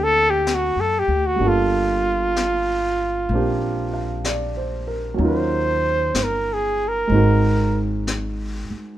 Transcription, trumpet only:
0.03 A4
0.30 G4
0.54 F#4
0.80 A4
0.99 G4
1.26 F#4
1.48 F4
5.28 C5
6.24 A#4
6.53 G#4
6.88 A#4

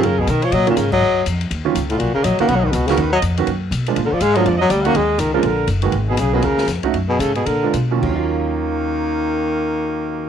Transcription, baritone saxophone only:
0.06 C#3
0.21 B2
0.30 D#3
0.45 F3
0.54 F#3
0.70 A#2
0.78 C#3
0.92 F#3
1.90 A2
1.99 A#2
2.14 C#3
2.25 F#3
2.41 A#3
2.49 B3
2.56 F#3
2.64 D#3
2.72 B2
2.87 C#3
2.98 D#3
3.12 F#3
4.05 D3
4.14 F3
4.22 G#3
4.36 F#3
4.49 F3
4.61 F#3
4.71 G3
4.87 A#3
4.96 G#3
5.20 D#3
5.35 C#3
5.46 D3
6.10 B2
6.20 C#3
6.34 B2
6.44 C#3
7.09 B2
7.20 C#3
7.36 B2
7.46 D3
8.01 D#3

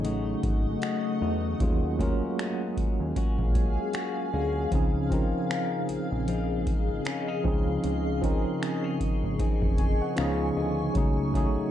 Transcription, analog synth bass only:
Already playing: A1
0.44 G#1
1.22 E2
1.60 D#2
2.22 D#2
2.77 D#2
3.00 D#2
3.39 A#1
4.34 D2
4.72 C#2
5.34 A#1
5.89 A#1
6.12 A#1
6.67 G#1
7.45 C#2
7.84 C#2
8.46 G#1
9.01 G#1
9.24 G#1
9.62 F1
10.18 C#2
10.57 D2
10.95 C#2
11.57 A1

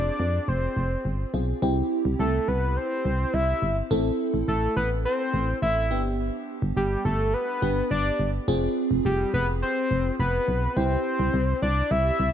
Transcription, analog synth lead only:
Already playing: D5
0.48 C5
2.20 A4
2.48 B4
2.77 C5
3.34 E5
4.48 A4
4.77 B4
5.05 C5
5.62 E5
6.77 G4
7.05 A4
7.34 B4
7.91 D5
9.05 G4
9.34 B4
9.62 C5
10.20 B4
10.77 C5
11.62 D5
11.91 E5

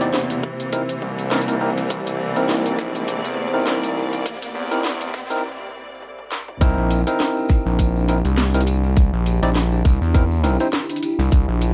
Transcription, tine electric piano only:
0.01 C4 D#4 E4 D5
0.73 C4 D#4 E4 A#4
1.32 C4 D#4 E4 A#4
1.48 C4 D#4 E4 A#4
1.61 C4 D#4 E4 A#4
2.36 C4 D#4 E4 A#4
3.54 C4 D#4 E4 A#4
4.71 C4 D#4 E4 A#4
5.30 C4 D#4 E4 A#4
6.61 C4 D#4 E4 A#4
7.07 C4 D#4 E4 A#4
8.09 C4 D#4 E4 A#4
8.54 C4 D#4 E4 A#4
9.43 C4 D#4 E4 D5
10.15 C4 D#4 E4 A#4
10.44 C4 D#4 E4 A#4
10.60 C4 D#4 E4 C5

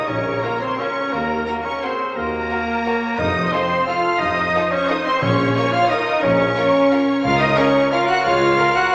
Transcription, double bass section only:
0.09 A#1
1.13 D#2
2.16 D#2
3.19 F2
4.20 F2
5.22 A#1
6.23 A#1
7.25 C#2
8.25 C#2

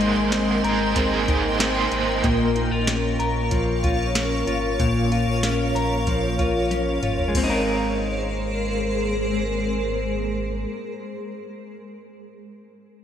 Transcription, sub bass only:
Already playing: G#1
0.17 G#1
0.64 G#1
1.92 G#1
2.24 A#1
2.72 A#1
3.20 A#1
4.47 G#1
4.80 A#1
5.27 A#1
5.75 A#1
7.02 G1
7.35 G#1

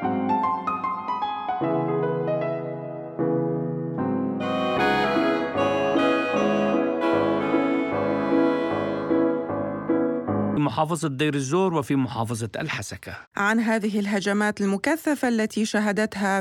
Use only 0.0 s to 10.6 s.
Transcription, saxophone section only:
4.40 C4 F#4 B4 D#5
4.79 D#4 G#4 B4 F#5
5.04 C#4 G#4 B4 E5
5.57 B3 E4 G#4 C#5
5.97 C#4 G#4 B4 D#5
6.36 B3 E4 G#4 C#5
7.01 G#3 C#4 E4 B4
7.40 E3 B3 C#4 A4
7.93 G#3 C#4 E4 B4

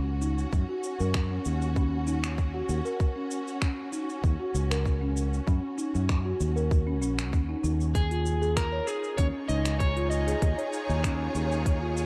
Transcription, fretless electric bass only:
Already playing: C#2
0.53 F#2
1.00 F#2
1.46 D#2
2.69 D#2
4.24 D#2
4.54 C#2
5.48 F#2
5.95 F#2
6.40 D#2
7.02 A#1
7.33 D#2
7.64 D#2
9.18 D#2
9.49 C#2
10.42 D#2
10.89 D#2
11.35 D#2

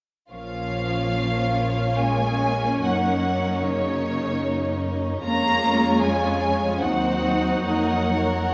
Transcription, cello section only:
0.31 F3
1.99 G#3
2.82 F#3
3.64 C#3
5.25 A#3
6.03 G#3
6.83 F#3
7.66 F#3

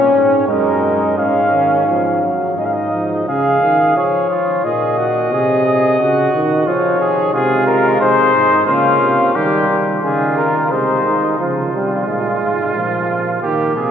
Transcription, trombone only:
Already playing: C#4
0.48 G#3
1.18 G#3
1.52 D#3
1.88 F3
2.23 F#3
2.58 G#3
2.93 F3
7.33 G#3
8.67 A#3
9.35 G3
10.03 D#3
10.71 G#3
11.40 F3
11.74 G3
12.07 G#3
12.75 F3
13.42 A#3

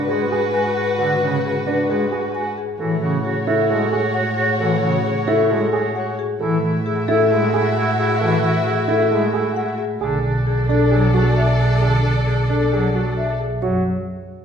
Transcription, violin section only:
Already playing: F#4 B4
2.79 F#4 C#5
6.41 F#4 E5
10.01 A4 D5

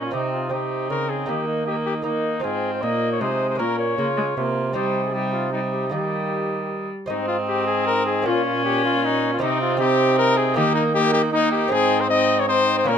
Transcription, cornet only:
0.05 F4
0.14 D#4
0.33 F4
0.52 G4
0.90 A#4
1.10 G#4
1.28 G4
1.47 D#4
1.67 G4
1.86 G4
2.05 D#4
2.43 G#4
2.73 C5
2.82 D#5
3.12 C#5
3.21 C5
3.50 C5
3.59 A#4
3.79 C#5
4.75 C5
5.04 G#4
5.13 G4
5.33 F4
5.52 D#4
5.73 G4
5.93 G4
7.10 D#4
7.28 F4
7.48 G4
7.67 G#4
7.87 A#4
8.06 G#4
8.26 F4
8.45 F4
8.65 G4
8.85 F4
9.05 D#4
9.33 F4
9.42 D#4
9.62 F4
9.80 G4
10.19 A#4
10.37 G#4
10.57 G4
10.75 D#4
10.95 G4
11.14 G4
11.34 D#4
11.52 G4
11.72 G#4
12.00 C5
12.10 D#5
12.40 C#5
12.49 C5
12.79 C5
12.88 A#4

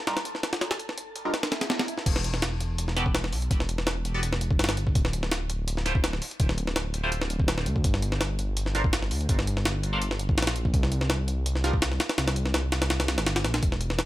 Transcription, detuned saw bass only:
2.06 E1
3.32 B1
3.51 E1
4.59 G1
4.95 D1
6.40 D1
7.66 D2
7.84 G1
9.11 D2
9.29 G1
10.38 A#1
10.74 C2
12.18 C2
13.18 G1
13.45 A#1
13.63 E1

